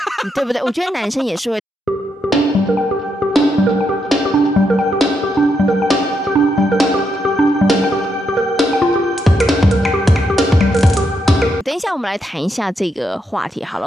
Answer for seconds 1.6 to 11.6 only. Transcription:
1.87 1.99 G4 medium
1.87 11.61 G5 medium
2.24 2.31 G4 medium
2.32 2.44 D4 medium
2.32 snare loud
2.55 2.62 G3 medium
2.69 2.76 A#4 medium
2.77 2.89 G5 medium
2.91 2.98 G4 medium
3.22 3.34 G4 medium
3.36 3.43 D4 medium
3.36 snare loud
3.58 3.63 G3 medium
3.67 3.79 A#4 medium
3.81 3.88 G5 medium
3.89 4.01 G4 medium
4.11 snare loud
4.25 4.33 G4 medium
4.34 4.46 D4 medium
4.56 4.63 G3 medium
4.70 4.77 A#4 medium
4.79 4.91 G5 medium
4.93 5.00 G4 medium
5.01 snare loud
5.23 5.35 G4 medium
5.37 5.44 D4 medium
5.60 5.64 G3 medium
5.68 5.80 A#4 medium
5.82 5.89 G5 medium
5.90 6.02 G4 medium
5.90 snare loud
6.27 6.34 G4 medium
6.35 6.47 D4 medium
6.58 6.65 G3 medium
6.72 6.79 A#4 medium
6.80 6.92 G5 medium
6.80 snare loud
6.94 7.01 G4 medium
7.25 7.37 G4 medium
7.39 7.46 D4 medium
7.61 7.66 G3 medium
7.70 7.82 A#4 medium
7.70 snare loud
7.84 7.91 G5 medium
7.92 8.04 G4 medium
8.28 8.36 G4 medium
8.37 8.49 A#4 medium
8.59 8.66 A#4 medium
8.59 snare loud
8.73 8.80 G5 medium
8.82 8.89 F4 loud
8.96 9.03 G4 medium
9.18 closed hi-hat medium
9.26 9.38 G4 medium
9.26 kick loud
9.40 9.45 A#4 medium
9.40 closed hi-hat medium
9.40 percussion blips soft
9.49 snare loud
9.63 9.67 G3 medium
9.63 kick loud
9.71 9.83 A#4 medium
9.71 closed hi-hat soft
9.85 9.92 G5 medium
9.85 percussion blips medium
9.94 10.05 G4 medium
10.07 kick loud
10.07 closed hi-hat medium
10.16 percussion blips medium
10.30 10.37 G4 medium
10.38 10.45 A#4 medium
10.38 snare loud
10.38 closed hi-hat medium
10.52 kick loud
10.61 10.68 G3 medium
10.61 percussion blips soft
10.75 10.82 A#4 medium
10.75 closed hi-hat soft
10.77 closed hi-hat soft
10.79 closed hi-hat soft
10.81 closed hi-hat soft
10.83 10.95 G5 medium
10.83 kick loud
10.83 closed hi-hat medium
10.86 closed hi-hat medium
10.90 closed hi-hat medium
10.93 closed hi-hat medium
10.97 11.04 G4 medium
10.97 closed hi-hat medium
11.28 11.40 G4 medium
11.28 kick loud
11.28 snare loud
11.28 closed hi-hat soft
11.42 11.46 A#4 medium
11.42 percussion blips soft

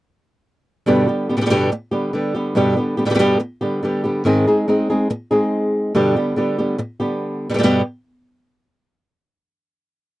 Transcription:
0.86 1.07 G2 medium
0.86 1.07 B2 medium
0.86 1.07 D3 medium
0.86 1.07 G3 medium
0.86 1.07 B3 medium
0.86 1.06 G4 medium
1.07 1.29 D3 soft
1.07 1.28 G3 soft
1.07 1.28 B3 soft
1.07 1.28 G4 soft
1.29 1.36 D3 soft
1.29 1.36 G3 soft
1.29 1.36 B3 medium
1.29 1.37 G4 medium
1.37 1.40 B2 soft
1.37 1.40 D3 medium
1.37 1.40 G3 medium
1.37 1.40 B3 medium
1.37 1.41 G4 medium
1.41 1.45 B2 medium
1.41 1.45 D3 medium
1.41 1.45 G3 medium
1.41 1.45 B3 medium
1.41 1.46 G4 medium
1.46 1.49 B2 medium
1.46 1.49 D3 medium
1.46 1.50 G3 medium
1.46 1.50 B3 medium
1.46 1.50 G4 medium
1.50 1.70 G2 medium
1.50 1.70 B2 medium
1.50 1.70 D3 medium
1.50 1.71 G3 medium
1.50 1.71 B3 medium
1.50 1.71 G4 medium
1.72 muted nylon-string guitar stroke medium
1.91 2.12 D3 soft
1.91 2.13 G3 medium
1.91 2.12 B3 soft
1.91 2.12 G4 medium
2.13 2.33 D3 medium
2.13 2.34 G3 medium
2.13 2.34 B3 medium
2.13 2.33 G4 medium
2.34 2.55 D3 soft
2.34 2.55 G3 soft
2.34 2.55 B3 soft
2.34 2.55 G4 soft
2.55 2.75 G2 medium
2.55 2.76 B2 medium
2.55 2.76 D3 medium
2.55 2.76 G3 medium
2.55 2.76 B3 medium
2.55 2.75 G4 medium
2.77 2.98 D3 soft
2.77 2.97 G3 soft
2.77 2.97 B3 soft
2.77 2.96 G4 medium
2.97 3.05 D3 soft
2.97 3.05 G3 soft
2.97 3.05 B3 medium
2.97 3.05 G4 medium
3.05 3.09 B2 soft
3.05 3.09 D3 soft
3.05 3.10 G3 soft
3.05 3.10 B3 soft
3.05 3.10 G4 medium
3.10 3.13 B2 medium
3.10 3.14 D3 medium
3.10 3.14 G3 medium
3.10 3.14 B3 medium
3.10 3.14 G4 medium
3.14 3.18 B2 medium
3.14 3.18 D3 medium
3.14 3.18 G3 medium
3.14 3.19 B3 medium
3.14 3.19 G4 medium
3.19 3.38 G2 medium
3.19 3.39 B2 medium
3.19 3.39 D3 medium
3.19 3.39 G3 medium
3.19 3.39 B3 medium
3.19 3.39 G4 loud
3.40 muted nylon-string guitar stroke medium
3.61 3.81 D3 soft
3.61 3.82 G3 soft
3.61 3.82 B3 medium
3.61 3.81 G4 medium
3.83 4.03 D3 medium
3.83 4.03 G3 medium
3.83 4.03 B3 medium
3.83 4.03 G4 medium
4.04 4.25 D3 soft
4.04 4.25 G3 soft
4.04 4.24 B3 soft
4.04 4.24 G4 medium
4.25 4.45 G#2 medium
4.25 4.45 D#3 medium
4.25 4.45 G#3 medium
4.25 4.45 C4 medium
4.25 4.46 D#4 medium
4.25 4.46 G#4 medium
4.47 4.67 G#3 soft
4.47 4.67 C4 soft
4.47 4.67 D#4 medium
4.47 4.67 G#4 medium
4.68 4.88 G#3 medium
4.68 4.88 C4 medium
4.68 4.88 D#4 medium
4.68 4.88 G#4 medium
4.90 5.09 G#3 soft
4.90 5.09 C4 soft
4.90 5.09 D#4 medium
4.90 5.09 G#4 medium
5.10 muted nylon-string guitar stroke medium
5.31 5.94 G#3 soft
5.31 5.94 C4 soft
5.31 5.94 D#4 medium
5.31 5.93 G#4 medium
5.95 6.15 G2 medium
5.95 6.15 B2 medium
5.95 6.15 D3 medium
5.95 6.15 G3 medium
5.95 6.15 B3 medium
5.95 6.15 G4 medium
6.16 6.35 D3 soft
6.16 6.36 G3 soft
6.16 6.36 B3 soft
6.16 6.36 G4 medium
6.36 6.57 D3 medium
6.36 6.57 G3 medium
6.36 6.57 B3 medium
6.36 6.57 G4 medium
6.58 6.77 D3 soft
6.58 6.78 G3 soft
6.58 6.78 B3 medium
6.58 6.78 G4 soft
6.78 muted nylon-string guitar stroke medium
7.00 7.48 D3 soft
7.00 7.49 G3 soft
7.00 7.50 B3 medium
7.00 7.50 G4 medium
7.50 7.53 B2 soft
7.50 7.53 D3 medium
7.50 7.53 G3 medium
7.50 7.54 B3 soft
7.50 7.54 G4 medium
7.54 7.57 B2 medium
7.54 7.57 D3 medium
7.54 7.58 G3 medium
7.54 7.58 B3 medium
7.54 7.59 G4 medium
7.59 7.62 B2 medium
7.59 7.62 D3 medium
7.59 7.62 G3 medium
7.59 7.63 B3 medium
7.59 7.63 G4 medium
7.63 7.80 G2 medium
7.63 7.81 B2 medium
7.63 7.81 D3 medium
7.63 7.81 G3 medium
7.63 7.81 B3 medium
7.63 7.81 G4 medium

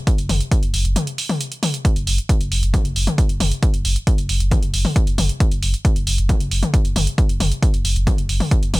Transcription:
0.07 kick loud
0.07 closed hi-hat medium
0.18 0.29 F#1 medium
0.18 closed hi-hat medium
0.29 0.40 F#1 loud
0.29 open hi-hat loud
0.29 mid tom medium
0.41 closed hi-hat medium
0.52 kick loud
0.52 closed hi-hat medium
0.63 0.73 F#1 medium
0.63 closed hi-hat medium
0.74 0.84 F#1 loud
0.74 open hi-hat loud
0.85 0.96 F#1 medium
0.85 closed hi-hat medium
0.96 closed hi-hat medium
0.96 mid tom medium
1.07 closed hi-hat medium
1.18 open hi-hat loud
1.29 open hi-hat medium
1.29 mid tom medium
1.41 closed hi-hat medium
1.52 closed hi-hat medium
1.63 open hi-hat loud
1.63 mid tom medium
1.74 closed hi-hat medium
1.85 kick loud
1.85 closed hi-hat medium
1.96 2.06 F#1 medium
1.96 closed hi-hat medium
2.07 2.18 F#1 loud
2.07 open hi-hat loud
2.18 closed hi-hat medium
2.29 kick loud
2.29 closed hi-hat medium
2.41 2.51 F#1 medium
2.41 closed hi-hat medium
2.52 2.62 F#1 loud
2.52 open hi-hat loud
2.63 2.74 F#1 medium
2.63 closed hi-hat medium
2.74 kick loud
2.74 closed hi-hat medium
2.74 mid tom medium
2.85 2.95 F#1 medium
2.85 closed hi-hat medium
2.96 3.07 F#1 loud
2.96 open hi-hat loud
3.07 closed hi-hat medium
3.07 mid tom medium
3.18 kick loud
3.18 closed hi-hat medium
3.29 3.40 F#1 medium
3.29 closed hi-hat medium
3.40 3.51 F#1 loud
3.40 open hi-hat loud
3.40 mid tom medium
3.51 closed hi-hat medium
3.63 kick loud
3.63 closed hi-hat medium
3.74 3.84 F#1 medium
3.74 closed hi-hat medium
3.85 3.96 F#1 loud
3.85 open hi-hat loud
3.96 closed hi-hat medium
4.07 kick loud
4.07 closed hi-hat medium
4.18 4.29 F#1 medium
4.18 closed hi-hat medium
4.29 4.40 F#1 loud
4.29 open hi-hat loud
4.40 4.51 F#1 medium
4.40 closed hi-hat medium
4.51 kick loud
4.51 closed hi-hat medium
4.51 mid tom medium
4.63 4.73 F#1 medium
4.63 closed hi-hat medium
4.74 4.85 F#1 loud
4.74 open hi-hat loud
4.85 open hi-hat medium
4.85 mid tom medium
4.96 kick loud
4.96 closed hi-hat medium
5.07 5.18 F#1 medium
5.07 closed hi-hat medium
5.18 5.29 F#1 loud
5.18 open hi-hat loud
5.18 mid tom medium
5.29 closed hi-hat medium
5.40 kick loud
5.40 closed hi-hat medium
5.51 5.62 F#1 medium
5.51 closed hi-hat medium
5.63 5.74 F#1 loud
5.63 open hi-hat loud
5.74 closed hi-hat soft
5.85 kick loud
5.85 closed hi-hat medium
5.96 6.06 F#1 medium
5.96 closed hi-hat medium
6.07 6.18 F#1 loud
6.07 open hi-hat loud
6.18 6.29 F#1 medium
6.18 closed hi-hat medium
6.29 kick loud
6.29 closed hi-hat medium
6.29 mid tom medium
6.40 6.51 F#1 medium
6.40 closed hi-hat medium
6.51 6.62 F#1 loud
6.51 open hi-hat loud
6.63 closed hi-hat medium
6.63 mid tom medium
6.74 kick loud
6.74 closed hi-hat medium
6.85 6.95 F#1 medium
6.85 closed hi-hat medium
6.96 7.07 F#1 loud
6.96 open hi-hat loud
6.96 mid tom medium
7.07 closed hi-hat medium
7.18 kick loud
7.18 closed hi-hat medium
7.29 7.40 F#1 medium
7.29 closed hi-hat medium
7.40 7.51 F#1 loud
7.40 open hi-hat loud
7.40 mid tom medium
7.52 closed hi-hat medium
7.63 kick loud
7.63 closed hi-hat medium
7.74 7.84 F#1 medium
7.74 closed hi-hat medium
7.85 7.95 F#1 loud
7.85 open hi-hat loud
7.96 8.07 F#1 medium
7.96 closed hi-hat medium
8.07 kick loud
8.07 closed hi-hat medium
8.07 mid tom medium
8.18 8.28 F#1 medium
8.18 closed hi-hat medium
8.29 8.40 F#1 loud
8.29 open hi-hat loud
8.40 open hi-hat medium
8.40 mid tom medium
8.51 kick loud
8.51 closed hi-hat medium
8.63 8.73 F#1 medium
8.63 closed hi-hat medium
8.74 8.79 F#1 loud
8.74 open hi-hat loud
8.74 mid tom medium

